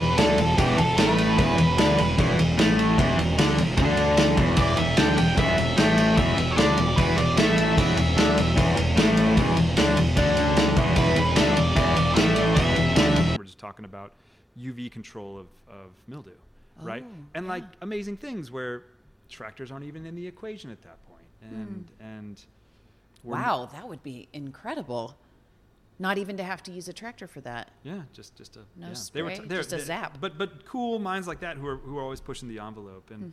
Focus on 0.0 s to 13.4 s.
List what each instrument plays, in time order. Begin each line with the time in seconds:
Already playing: lead electric guitar B4
0.00 fingered electric bass E1, overdriven electric guitar E2
0.18 fingered electric bass D2, overdriven electric guitar D3 D4, lead electric guitar A4, snare, ride
0.38 fingered electric bass E1, overdriven electric guitar E2, ride
0.58 fingered electric bass E1, overdriven electric guitar E2 E3, lead electric guitar G4, kick, ride
0.77 fingered electric bass E1, overdriven electric guitar E2, lead electric guitar A4, ride
0.97 fingered electric bass A1, overdriven electric guitar A2 A3, lead electric guitar B4, snare, ride
1.18 ride
1.37 fingered electric bass E1, overdriven electric guitar E2 E3, lead electric guitar B4, kick, ride
1.58 fingered electric bass E1, overdriven electric guitar E2, ride
1.78 fingered electric bass D2, overdriven electric guitar D3 D4, snare, ride
1.98 fingered electric bass E1, overdriven electric guitar E2, ride
2.18 fingered electric bass E1, overdriven electric guitar E2 E3, kick, ride
2.38 fingered electric bass E1, overdriven electric guitar E2, ride
2.58 fingered electric bass A1, overdriven electric guitar A2 A3, snare, ride
2.79 ride
2.98 fingered electric bass E1, overdriven electric guitar E2 E3, kick, ride
3.18 fingered electric bass E1, overdriven electric guitar E2, ride
3.38 fingered electric bass D2, overdriven electric guitar D3 D4, snare, ride
3.57 fingered electric bass E1, overdriven electric guitar E2, ride
3.77 fingered electric bass D2, overdriven electric guitar D3 D4, kick, ride
3.97 ride
4.17 snare, ride
4.37 fingered electric bass E1, overdriven electric guitar E2 E3, kick, ride
4.57 fingered electric bass E1, overdriven electric guitar E2 E3, lead electric guitar D5, kick, ride
4.77 fingered electric bass E1, overdriven electric guitar E2, lead electric guitar E5, ride
4.97 fingered electric bass D2, overdriven electric guitar D3 D4, lead electric guitar G5, snare, ride
5.17 fingered electric bass E1, overdriven electric guitar E2, lead electric guitar G5, ride
5.37 fingered electric bass E1, overdriven electric guitar E2 E3, lead electric guitar E5, kick, ride
5.57 fingered electric bass E1, overdriven electric guitar E2, ride
5.77 fingered electric bass A1, overdriven electric guitar A2 A3, lead electric guitar G5, snare, ride
5.98 ride
6.17 fingered electric bass E1, overdriven electric guitar E2 E3, lead electric guitar E5, kick, ride
6.37 fingered electric bass E1, overdriven electric guitar E2, ride
6.51 lead electric guitar C#5
6.57 fingered electric bass D2, overdriven electric guitar D3 D4, lead electric guitar D5, snare, ride
6.77 fingered electric bass E1, overdriven electric guitar E2, ride
6.96 fingered electric bass E1, overdriven electric guitar E2 E3, lead electric guitar B4, kick, ride
7.16 fingered electric bass E1, overdriven electric guitar E2, lead electric guitar D5, ride
7.37 fingered electric bass A1, overdriven electric guitar A2 A3, lead electric guitar E5, snare, ride
7.56 lead electric guitar E5, ride
7.77 fingered electric bass E1, overdriven electric guitar E2 E3, kick, ride
7.96 fingered electric bass E1, overdriven electric guitar E2, ride
8.17 fingered electric bass D2, overdriven electric guitar D3 D4, snare, ride
8.36 fingered electric bass E1, overdriven electric guitar E2, ride
8.56 fingered electric bass E1, overdriven electric guitar E2 E3, kick, ride
8.77 fingered electric bass E1, overdriven electric guitar E2, ride
8.96 fingered electric bass A1, overdriven electric guitar A2 A3, snare, ride
9.17 ride
9.37 fingered electric bass E1, overdriven electric guitar E2 E3, kick, ride
9.56 fingered electric bass E1, overdriven electric guitar E2, ride
9.76 fingered electric bass D2, overdriven electric guitar D3 D4, snare, ride
9.97 fingered electric bass E1, overdriven electric guitar E2, ride
10.17 fingered electric bass D2, overdriven electric guitar D3 D4, kick, ride
10.37 ride
10.57 snare, ride
10.76 fingered electric bass E1, overdriven electric guitar E2 E3, kick, ride
10.96 fingered electric bass E1, overdriven electric guitar E2 E3, lead electric guitar B4, kick, ride
11.16 fingered electric bass E1, overdriven electric guitar E2, ride
11.36 fingered electric bass D2, overdriven electric guitar D3 D4, lead electric guitar E5, snare, ride
11.53 fingered electric bass E1, overdriven electric guitar E2, lead electric guitar D5, ride
11.76 fingered electric bass E1, overdriven electric guitar E2 E3, kick, ride
11.96 fingered electric bass E1, overdriven electric guitar E2, ride
12.15 fingered electric bass A1, overdriven electric guitar A2 A3, lead electric guitar E5, snare, ride
12.35 lead electric guitar D5, ride
12.55 fingered electric bass E1, overdriven electric guitar E2 E3, lead electric guitar E5, kick, ride
12.76 fingered electric bass E1, overdriven electric guitar E2, ride
12.96 fingered electric bass D2, overdriven electric guitar D3 D4, snare, ride
13.16 fingered electric bass E1, overdriven electric guitar E2, ride